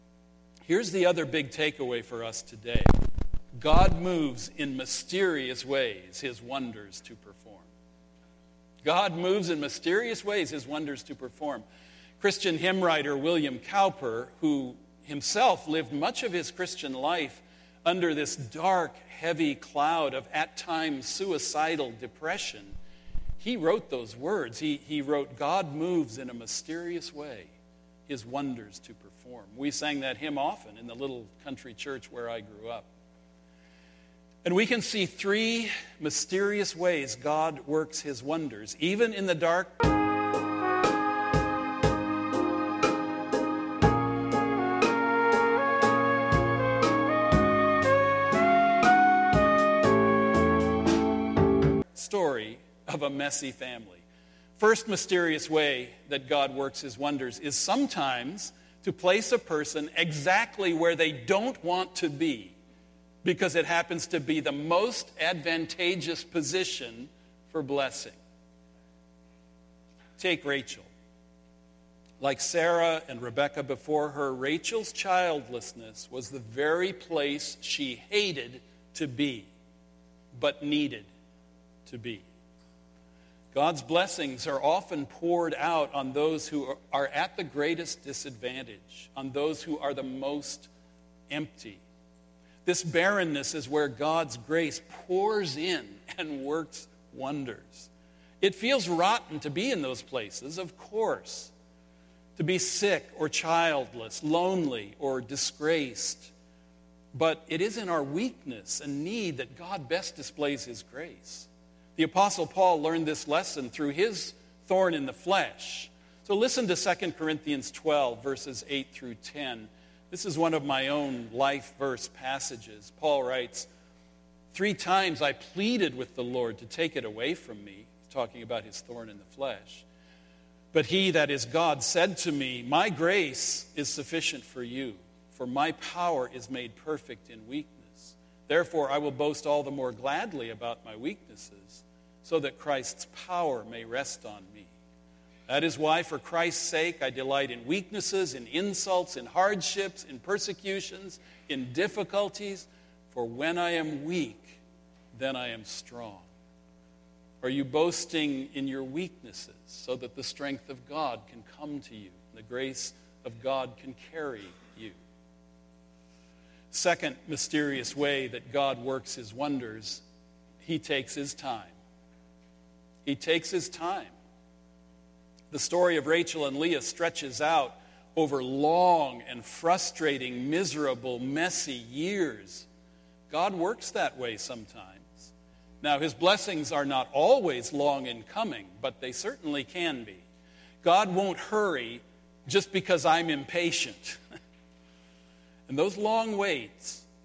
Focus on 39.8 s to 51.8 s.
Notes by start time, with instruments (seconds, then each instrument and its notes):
Already playing: nylon-string guitar F#3 A#3 C#4 F4, string section D#6
39.83 nylon-string guitar G#2, felt piano G#2 C4 D#4 G#4, flugelhorn G#4, string section C5 D#5 G#5, kick, closed hi-hat
40.08 nylon-string guitar D#4
40.33 felt piano C4 D#4 G#4, nylon-string guitar G#4, closed hi-hat
40.58 nylon-string guitar D#4, flugelhorn F#4
40.83 felt piano C4 D#4 G#4, nylon-string guitar G#4, flugelhorn G#4, cross-stick, closed hi-hat
41.09 nylon-string guitar D#4
41.33 felt piano C4 D#4 G#4, nylon-string guitar G#4, kick, closed hi-hat
41.58 nylon-string guitar C4
41.83 nylon-string guitar G#2, felt piano C4 D#4 G#4, string section G#5, kick, closed hi-hat
42.07 nylon-string guitar D#4
42.32 felt piano C4 D#4 F4, nylon-string guitar G#4, closed hi-hat
42.57 nylon-string guitar D#4
42.82 felt piano C4 D#4 G#4, nylon-string guitar G#4, cross-stick, closed hi-hat
43.07 nylon-string guitar D#4
43.32 felt piano C4 D#4 G#4, nylon-string guitar G#4, closed hi-hat
43.57 nylon-string guitar C4
43.82 fingered electric bass A#1, nylon-string guitar A#2, felt piano A#2 A#3 C#4 G#4, string section A#4 F5 G#5 C#6, kick, closed hi-hat
44.07 nylon-string guitar F4
44.31 felt piano A#3 C#4 G#4, nylon-string guitar G#4, flugelhorn G#4, closed hi-hat
44.57 nylon-string guitar F4, flugelhorn F#4
44.81 felt piano A#3 C#4 G#4, nylon-string guitar G#4, flugelhorn A#4, cross-stick, closed hi-hat
45.06 nylon-string guitar F4
45.31 felt piano A#3 C#4 G#4, nylon-string guitar G#4, closed hi-hat
45.56 nylon-string guitar C#4, flugelhorn C#5
45.81 nylon-string guitar A#2, felt piano A#3 C#4 G#4, closed hi-hat
46.06 nylon-string guitar F4
46.31 fingered electric bass A#1, felt piano A#3 C#4 F4, nylon-string guitar G#4, kick, closed hi-hat
46.56 nylon-string guitar F4, flugelhorn C5
46.82 felt piano A#3 C#4 D#4, nylon-string guitar G#4, flugelhorn C#5, cross-stick, closed hi-hat
47.06 nylon-string guitar F4, flugelhorn D#5
47.31 fingered electric bass G#1, nylon-string guitar G#2, felt piano G#2 G#3 C#4 F#4, string section F#4 G#4 D#5, kick, closed hi-hat
47.57 nylon-string guitar C#4
47.82 fingered electric bass G#1, nylon-string guitar G#2, flugelhorn C#5, closed hi-hat
48.07 nylon-string guitar F#4
48.31 felt piano G#3 C#4 F#4, nylon-string guitar G#4, flugelhorn F5, closed hi-hat
48.57 nylon-string guitar F#4
48.82 felt piano G#3 C#4 D#4, nylon-string guitar G#4, flugelhorn F#5, cross-stick, closed hi-hat
49.07 nylon-string guitar F#4
49.32 felt piano G#3 C#4 F#4, nylon-string guitar G#4, flugelhorn D#5, kick, closed hi-hat
49.58 nylon-string guitar C#4, closed hi-hat
49.82 fingered electric bass A1, nylon-string guitar A2, felt piano A2 A3 C#4 G4, string section A4 E5 G5, flugelhorn C#5, closed hi-hat
50.08 nylon-string guitar E4
50.33 fingered electric bass E2, felt piano A3 C#4 E4, nylon-string guitar A4, closed hi-hat
50.59 nylon-string guitar E4, closed hi-hat
50.85 felt piano A3 C#4 E4, nylon-string guitar A4, snare
51.10 nylon-string guitar E4
51.36 fingered electric bass C#2, felt piano A3 C#4 G4, nylon-string guitar A4, mid tom
51.61 nylon-string guitar C#4, floor tom